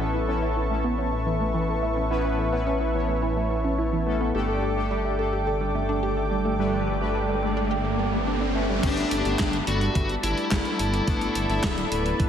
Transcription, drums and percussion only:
8.83 kick loud
8.83 closed hi-hat medium
8.83 crash loud
8.97 closed hi-hat soft
9.11 closed hi-hat loud
9.25 closed hi-hat soft
9.39 kick loud
9.39 snare loud
9.39 clap loud
9.39 closed hi-hat medium
9.53 closed hi-hat soft
9.67 closed hi-hat loud
9.81 closed hi-hat soft
9.95 kick loud
9.95 closed hi-hat medium
10.09 closed hi-hat soft
10.23 closed hi-hat medium
10.38 closed hi-hat soft
10.51 kick loud
10.51 snare loud
10.51 clap loud
10.51 closed hi-hat medium
10.65 closed hi-hat soft
10.79 closed hi-hat loud
10.94 closed hi-hat soft
11.08 kick loud
11.08 closed hi-hat medium
11.21 closed hi-hat soft
11.35 closed hi-hat loud
11.50 closed hi-hat soft
11.64 kick loud
11.64 snare loud
11.64 clap loud
11.64 closed hi-hat medium
11.78 closed hi-hat soft
11.92 closed hi-hat loud
12.06 closed hi-hat soft
12.20 kick loud
12.20 closed hi-hat medium

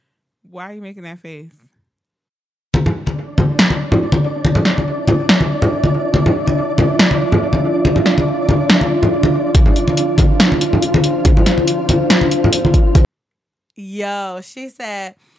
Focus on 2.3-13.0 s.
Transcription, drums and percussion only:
2.74 high conga medium
2.86 low conga medium
3.07 high conga medium
3.38 high conga medium
3.38 low conga medium
3.59 snare loud
3.70 high conga medium
3.92 low conga medium
4.12 high conga medium
4.45 high conga medium
4.55 low conga medium
4.65 snare medium
4.78 high conga medium
5.08 high conga medium
5.08 low conga medium
5.29 snare loud
5.41 high conga medium
5.62 low conga medium
5.84 high conga medium
6.14 high conga medium
6.26 low conga medium
6.47 high conga medium
6.78 high conga medium
6.78 low conga medium
6.99 snare loud
7.11 high conga medium
7.32 low conga medium
7.53 high conga medium
7.85 high conga medium
7.96 low conga medium
8.06 snare medium
8.18 high conga medium
8.49 high conga medium
8.49 low conga medium
8.70 snare loud
8.81 high conga medium
9.03 low conga medium
9.23 high conga medium
9.55 kick loud
9.55 closed hi-hat medium
9.55 high conga medium
9.66 low conga medium
9.76 closed hi-hat soft
9.88 high conga medium
9.97 closed hi-hat medium
10.18 kick medium
10.18 closed hi-hat soft
10.18 high conga medium
10.18 low conga medium
10.40 snare loud
10.40 closed hi-hat medium
10.52 high conga medium
10.61 closed hi-hat soft
10.73 low conga medium
10.82 closed hi-hat medium
10.94 high conga loud
11.04 closed hi-hat soft
11.25 kick loud
11.25 closed hi-hat medium
11.25 high conga medium
11.37 low conga medium
11.46 snare medium
11.46 closed hi-hat soft
11.58 high conga medium
11.68 closed hi-hat medium
11.89 closed hi-hat medium
11.89 high conga medium
11.89 low conga medium
12.10 snare loud
12.10 closed hi-hat medium
12.21 high conga medium
12.31 closed hi-hat soft
12.44 low conga medium
12.53 closed hi-hat medium
12.65 high conga medium
12.74 kick medium
12.74 closed hi-hat soft
12.95 kick loud
12.95 closed hi-hat medium
12.95 high conga medium

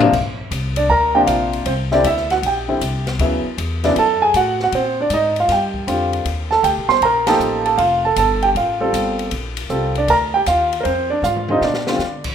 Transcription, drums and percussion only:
0.00 floor tom loud
0.13 kick medium
0.13 crash medium
0.51 kick soft
0.51 hi-hat pedal soft
0.51 ride medium
0.76 ride medium
1.27 kick soft
1.27 hi-hat pedal soft
1.27 ride medium
1.53 ride soft
1.66 kick soft
1.66 ride medium
1.91 snare soft
2.04 kick soft
2.04 hi-hat pedal medium
2.04 ride medium
2.17 snare soft
2.30 snare soft
2.30 ride soft
2.43 kick soft
2.43 ride medium
2.81 kick soft
2.81 hi-hat pedal soft
2.81 ride medium
3.07 snare medium
3.07 ride soft
3.19 kick soft
3.19 ride medium
3.58 kick soft
3.58 hi-hat pedal medium
3.58 ride medium
3.84 snare soft
3.84 ride soft
3.96 kick soft
3.96 ride medium
4.34 kick soft
4.34 hi-hat pedal soft
4.34 ride medium
4.60 snare soft
4.72 kick soft
4.72 ride medium
5.10 kick soft
5.10 hi-hat pedal medium
5.10 ride medium
5.36 ride soft
5.49 kick soft
5.49 snare soft
5.49 ride medium
5.74 kick medium
5.88 hi-hat pedal soft
5.88 ride medium
6.13 ride soft
6.25 kick soft
6.25 ride medium
6.51 snare soft
6.63 kick soft
6.63 hi-hat pedal soft
6.63 ride medium
6.89 snare medium
7.01 kick soft
7.01 ride medium
7.27 snare medium
7.27 ride medium
7.40 hi-hat pedal soft
7.66 ride soft
7.78 kick soft
7.78 ride medium
8.16 kick soft
8.16 hi-hat pedal medium
8.16 ride medium
8.42 ride soft
8.55 kick soft
8.55 ride soft
8.93 kick soft
8.93 hi-hat pedal medium
8.93 ride medium
9.19 ride soft
9.31 kick soft
9.31 ride medium
9.57 ride medium
9.70 kick soft
9.70 hi-hat pedal soft
9.95 ride soft
10.08 kick soft
10.08 ride medium
10.46 kick soft
10.46 hi-hat pedal medium
10.46 ride medium
10.73 ride soft
10.85 kick soft
10.85 ride medium
11.24 hi-hat pedal medium
11.24 mid tom soft
11.36 mid tom soft
11.48 mid tom medium
11.62 snare medium
11.74 snare medium
11.87 snare medium
11.99 snare soft
11.99 hi-hat pedal soft
12.24 kick medium
12.24 crash medium

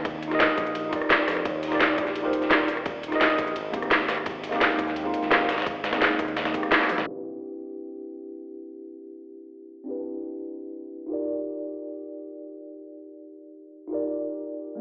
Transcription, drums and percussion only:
0.05 kick loud
0.05 closed hi-hat medium
0.05 ride medium
0.23 closed hi-hat medium
0.23 ride medium
0.23 cabasa medium
0.31 cross-stick soft
0.31 snare soft
0.31 closed hi-hat soft
0.31 cabasa soft
0.40 snare loud
0.40 closed hi-hat medium
0.40 ride medium
0.49 snare soft
0.49 closed hi-hat soft
0.58 kick loud
0.58 closed hi-hat medium
0.58 ride medium
0.58 cabasa medium
0.66 closed hi-hat soft
0.66 cabasa soft
0.75 closed hi-hat medium
0.75 ride medium
0.93 kick loud
0.93 closed hi-hat medium
0.93 ride medium
0.93 cabasa medium
1.02 cross-stick soft
1.02 cabasa soft
1.10 snare loud
1.10 closed hi-hat medium
1.10 ride medium
1.19 snare soft
1.28 cross-stick medium
1.28 snare medium
1.28 closed hi-hat medium
1.28 open hi-hat medium
1.28 ride medium
1.28 cabasa medium
1.37 cross-stick soft
1.37 closed hi-hat soft
1.45 kick loud
1.45 closed hi-hat medium
1.45 ride medium
1.63 closed hi-hat medium
1.63 open hi-hat medium
1.63 ride medium
1.63 cabasa medium
1.72 cross-stick soft
1.72 snare medium
1.72 closed hi-hat soft
1.72 cabasa soft
1.80 snare loud
1.80 closed hi-hat medium
1.80 ride medium
1.89 snare soft
1.89 closed hi-hat soft
1.98 kick loud
1.98 closed hi-hat medium
1.98 ride medium
1.98 cabasa medium
2.07 snare soft
2.07 cabasa soft
2.16 closed hi-hat medium
2.16 ride medium
2.33 closed hi-hat medium
2.33 ride medium
2.33 cabasa medium
2.42 snare soft
2.42 cabasa soft
2.51 snare loud
2.51 closed hi-hat medium
2.51 ride medium
2.68 closed hi-hat medium
2.68 open hi-hat medium
2.68 ride medium
2.68 cabasa medium
2.77 cross-stick soft
2.77 closed hi-hat soft
2.86 kick loud
2.86 closed hi-hat medium
2.86 ride medium
3.03 closed hi-hat medium
3.03 ride medium
3.03 cabasa medium
3.12 cross-stick soft
3.12 snare soft
3.12 closed hi-hat soft
3.12 cabasa soft
3.21 snare loud
3.21 closed hi-hat medium
3.21 ride medium
3.30 snare soft
3.30 closed hi-hat soft
3.38 kick loud
3.38 closed hi-hat medium
3.38 ride medium
3.38 cabasa medium
3.47 closed hi-hat soft
3.47 cabasa soft
3.56 closed hi-hat medium
3.56 closed hi-hat loud
3.56 ride medium
3.73 kick loud
3.73 closed hi-hat medium
3.73 ride medium
3.73 cabasa medium
3.82 cross-stick soft
3.82 cabasa soft
3.91 snare loud
3.91 closed hi-hat medium
3.91 closed hi-hat loud
3.91 ride medium
4.00 snare soft
4.08 cross-stick medium
4.08 snare loud
4.08 closed hi-hat medium
4.08 open hi-hat medium
4.08 ride medium
4.08 cabasa medium
4.17 cross-stick soft
4.17 closed hi-hat soft
4.26 kick loud
4.26 closed hi-hat medium
4.26 closed hi-hat loud
4.26 ride medium
4.43 closed hi-hat medium
4.43 open hi-hat medium
4.43 ride medium
4.43 cabasa medium
4.52 cross-stick soft
4.52 snare medium
4.52 closed hi-hat soft
4.52 cabasa soft
4.61 snare loud
4.61 closed hi-hat medium
4.61 ride medium
4.70 snare soft
4.70 closed hi-hat soft
4.79 kick loud
4.79 closed hi-hat medium
4.79 ride medium
4.79 cabasa medium
4.87 snare soft
4.87 cabasa soft
4.96 closed hi-hat medium
4.96 closed hi-hat loud
4.96 ride medium
5.14 closed hi-hat medium
5.14 ride medium
5.14 cabasa medium
5.23 snare soft
5.23 cabasa soft
5.31 snare loud
5.31 closed hi-hat medium
5.31 closed hi-hat loud
5.31 ride medium
5.49 snare loud
5.49 closed hi-hat medium
5.49 open hi-hat medium
5.49 ride medium
5.49 cabasa medium
5.58 cross-stick soft
5.58 snare medium
5.58 closed hi-hat medium
5.58 closed hi-hat soft
5.62 snare medium
5.62 closed hi-hat medium
5.66 kick loud
5.66 closed hi-hat medium
5.66 closed hi-hat loud
5.66 ride medium
5.84 snare loud
5.84 closed hi-hat medium
5.84 ride medium
5.84 cabasa medium
5.93 cross-stick soft
5.93 snare loud
5.93 closed hi-hat medium
5.93 closed hi-hat soft
5.93 cabasa soft
6.01 snare loud
6.01 closed hi-hat medium
6.01 closed hi-hat loud
6.01 ride medium
6.10 snare soft
6.10 closed hi-hat soft
6.19 kick loud
6.19 closed hi-hat medium
6.19 ride medium
6.19 cabasa medium
6.28 closed hi-hat soft
6.28 cabasa soft
6.37 snare loud
6.37 closed hi-hat medium
6.37 closed hi-hat loud
6.37 ride medium
6.45 snare loud
6.45 closed hi-hat medium
6.54 kick loud
6.54 closed hi-hat medium
6.54 ride medium
6.54 cabasa medium
6.63 cross-stick soft
6.63 cabasa soft
6.72 snare loud
6.72 closed hi-hat medium
6.72 closed hi-hat loud
6.72 ride medium
6.81 snare soft
6.81 snare medium
6.89 closed hi-hat medium
6.89 open hi-hat medium
6.89 mid tom medium
6.89 ride medium
6.89 cabasa medium
6.98 snare loud
6.98 closed hi-hat medium
6.98 closed hi-hat soft
6.98 mid tom medium

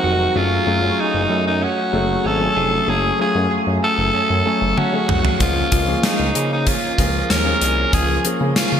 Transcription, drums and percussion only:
4.78 high tom medium
5.09 mid tom medium
5.25 floor tom medium
5.40 kick loud
5.40 closed hi-hat medium
5.72 kick loud
5.72 closed hi-hat medium
6.03 snare loud
6.03 closed hi-hat medium
6.35 closed hi-hat medium
6.67 kick medium
6.67 closed hi-hat medium
6.98 kick medium
6.98 closed hi-hat medium
7.30 snare medium
7.30 closed hi-hat medium
7.62 closed hi-hat medium
7.93 kick loud
7.93 closed hi-hat medium
8.25 closed hi-hat medium
8.56 snare loud
8.56 closed hi-hat medium

